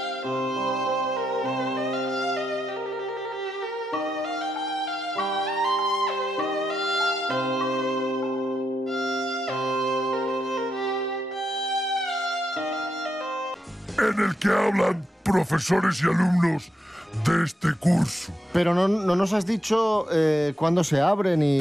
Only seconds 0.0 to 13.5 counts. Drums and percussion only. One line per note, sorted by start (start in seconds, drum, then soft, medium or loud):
3.93 high woodblock medium
4.56 low woodblock soft
5.18 high woodblock medium
5.79 low woodblock soft
6.39 high woodblock medium
7.00 low woodblock soft
7.61 high woodblock medium
8.22 low woodblock soft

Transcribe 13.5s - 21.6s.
en el que hablan profesores y alumnos de este curso. Pero no, no nos has dicho eh, cuándo se abren y...